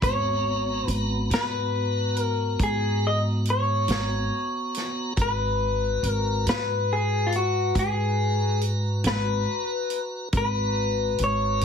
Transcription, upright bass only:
0.02 G#1
0.87 G#1
1.30 G#2
2.60 G#2
3.88 G#1
5.17 G#1
6.03 G#1
6.46 G#2
7.75 G#2
9.04 G#1
10.33 G#1
11.19 G#1

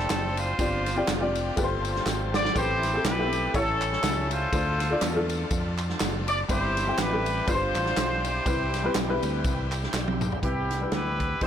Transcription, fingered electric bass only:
0.10 F#1
0.59 G1
1.08 F1
1.57 G1
2.06 G#1
2.56 A1
3.05 B1
3.54 A1
4.03 C#2
4.53 D2
5.02 E2
5.51 F2
6.01 F#1
6.49 G1
6.98 A1
7.48 G1
7.75 A1
7.97 B1
8.46 C2
8.96 B1
9.23 D2
9.45 C2
9.94 B1
10.43 C2
10.92 D2
11.42 E2

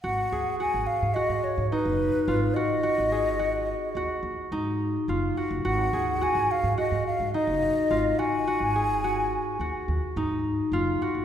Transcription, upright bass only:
0.04 G#1
0.32 D#2
0.74 G#1
1.02 G#2
1.29 G#2
1.58 G#2
1.85 F#1
2.28 G#1
2.98 G#1
3.95 D#2
4.23 D#2
4.52 G#2
5.08 F#1
5.51 F#1
5.65 G#1
5.93 D#2
6.35 G#1
6.64 G#2
6.92 G#2
7.20 G#2
7.47 F#1
7.91 G#1
8.60 G#1
9.60 D#2
9.88 D#2
10.16 G#2
10.72 F#1
11.15 F#1

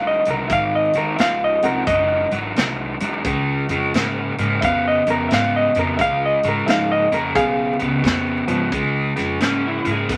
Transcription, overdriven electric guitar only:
Already playing: G#2 F#3
0.27 G#2 F#3
0.50 G#2 D#3
0.95 G#2 D#3
1.18 G#2 F3
1.63 G#2 F3
1.87 G#2 F#3
2.31 G#2 F#3
2.56 G#2 F#3
3.01 G#2 F#3
3.25 C#3 G#3
3.70 C#3 G#3
3.94 C#3 A#3
4.39 C#3 A#3
4.63 C#3 B3
5.07 C#3 B3
5.32 C#3 B3
5.76 C#3 B3
5.99 C#3 G#3
6.44 C#3 G#3
6.68 C#3 A#3
7.12 C#3 A#3
7.36 C#3 B3
7.79 C#3 B3
8.04 C#3 B3
8.47 C#3 B3
8.72 C#3 G#3
9.16 C#3 G#3
9.41 C#3 A#3
9.85 C#3 A#3
10.10 C#3 B3

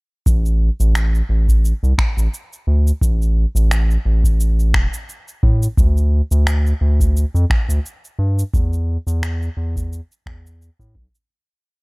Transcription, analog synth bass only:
0.26 A1
0.80 A1
1.29 A1
1.83 C2
2.17 A1
2.67 D2
3.02 A1
3.55 A1
4.05 A1
4.74 E1
5.43 A2
5.77 D2
6.31 D2
6.81 D2
7.34 F2
7.69 D2
8.19 G2
8.54 E2
9.07 E2
9.57 E2
10.26 E2
10.79 A2
10.95 B1

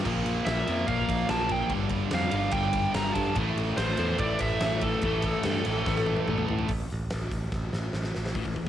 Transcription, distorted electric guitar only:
0.04 A#2 F3 A#3
0.87 A#2 F3 A#3
1.68 G2 D3 G3
2.52 G2 D3 G3
3.36 A2 E3 A3
4.19 A2 E3 A3
5.03 A2 E3 A3
5.86 A2 E3 A3

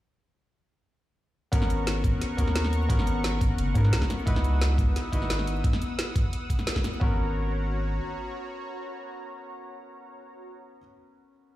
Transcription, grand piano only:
1.52 B3 C#4 F#4 A#4
2.37 B3 C#4 F#4 A#4
2.89 B3 C#4 F#4 A#4
3.74 B3 C#4 F#4 A#4
4.26 D#4 E4 F#4 B4
5.12 D#4 E4 F#4 B4
7.00 B3 C#4 F#4 A#4

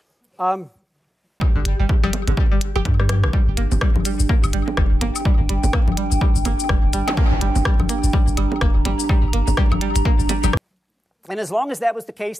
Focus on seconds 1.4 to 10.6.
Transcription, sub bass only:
1.56 G1
1.65 G1
1.80 G1
2.04 G1
2.28 G1
2.76 G1
2.85 G2
3.24 A#1
3.48 G1
3.57 G1
3.72 G1
3.96 G1
4.20 G1
4.44 G1
4.53 G1
4.77 F1
4.92 D1
5.01 G1
5.40 G1
5.49 G1
5.64 G1
5.88 G1
6.12 G1
6.36 G1
6.45 G1
6.69 F1
6.84 D1
6.93 G1
7.32 G1
7.41 G1
7.56 G1
7.80 G1
8.04 G1
8.28 G1
8.37 G1
8.61 F1
8.76 D1
8.85 G1
9.24 G1
9.33 G1
9.48 G1
9.72 G1
9.96 G1
10.20 G1
10.44 G1

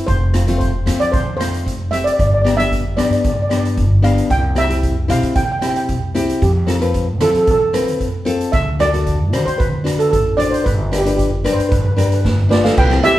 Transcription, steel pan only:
0.07 C5
0.58 C5
1.00 D5
1.12 C5
1.37 C5
1.91 E5
2.04 D5
2.13 D5
2.20 D5
2.27 D5
2.34 D5
2.42 D5
2.57 E5
2.97 D5
3.05 D5
3.13 D5
3.20 D5
3.27 D5
3.34 D5
3.42 D5
3.49 D5
3.58 D5
4.04 F5
4.31 G5
4.58 E5
5.10 F5
5.36 G5
5.45 G5
5.52 G5
5.59 G5
5.67 G5
5.76 G5
6.43 G4
7.21 A4
7.31 A4
7.37 A4
7.43 A4
7.51 A4
7.58 A4
8.52 E5
8.80 D5
9.46 C5
9.58 B4
9.99 A4
10.11 A4
10.37 D5
10.51 C5
10.64 B4
10.98 G4
11.16 G4
11.52 C5
11.69 B4
11.77 B4
11.85 B4
11.92 B4
11.99 B4
12.07 B4
12.14 B4
12.21 B4
12.29 B4
12.51 F4 D5
12.64 A4 F5
12.78 B4 G5
13.04 G4 E5

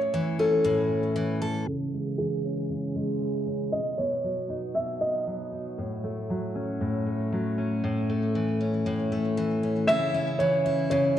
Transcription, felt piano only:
Already playing: C#5
0.39 A4
2.18 G#4
3.72 D#5
3.98 C#5
4.75 E5
5.01 D#5
9.87 E5
10.39 C#5
10.90 C#5

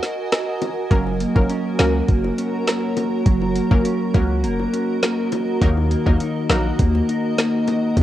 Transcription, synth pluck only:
0.91 F#3 A#3 C#4 A#4
1.36 F#3 A#3 C#4 A#4
1.79 F#3 A#3 C#4 A#4
3.71 F#3 A#3 C#4 A#4
4.14 F#3 A#3 C#4 A#4
5.62 F#3 A#3 D#4 A#4
6.06 F#3 A#3 D#4 A#4
6.50 F#3 A#3 D#4 A#4

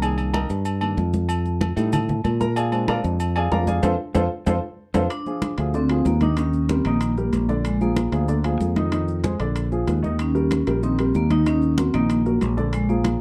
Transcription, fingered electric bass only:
Already playing: C2
0.50 G2
0.97 F2
1.77 A2
2.25 A#2
3.04 F2
3.52 F2
3.83 F2
4.15 F2
4.47 F2
4.95 F2
5.58 D2
6.06 D#2
6.85 A#1
7.33 A#1
8.12 D2
8.60 F2
9.40 A#1
9.88 D#2
10.67 A#1
11.15 D#2
11.94 A#1
12.42 A#1

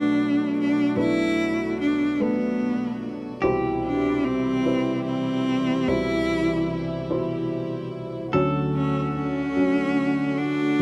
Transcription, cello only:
Already playing: D4
0.59 D4
0.99 E4
1.81 D4
2.23 B3
3.85 D4
4.25 C4
5.06 C4
5.88 E4
8.75 C#4
9.15 C#4
10.38 D4

